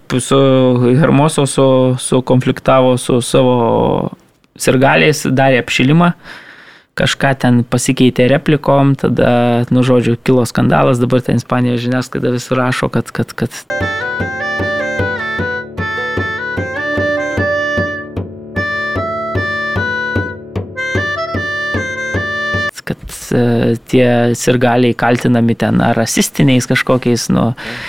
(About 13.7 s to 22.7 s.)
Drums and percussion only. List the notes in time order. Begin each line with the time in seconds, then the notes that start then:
13.80 frame drum
14.20 frame drum
14.40 frame drum
14.59 frame drum
14.99 frame drum
15.39 frame drum
15.59 frame drum
15.78 frame drum
16.17 frame drum
16.57 frame drum
16.78 frame drum
16.97 frame drum
17.37 frame drum
17.77 frame drum
18.17 frame drum
18.56 frame drum
18.77 frame drum
18.96 frame drum
19.35 frame drum
19.76 frame drum
19.95 frame drum
20.15 frame drum
20.56 frame drum
20.95 frame drum
21.15 frame drum
21.34 frame drum
21.74 frame drum
22.14 frame drum
22.34 frame drum
22.54 frame drum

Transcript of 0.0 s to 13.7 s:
su Hermoso su, su konfliktavo su savo sirgaliais, darė apšilimą, kažką ten pasikeitė replikom, tada, nu, žodžiu, kilo skandalas, dabar ten Ispanijos žiniasklaida vis rašo, kad, kad, kad,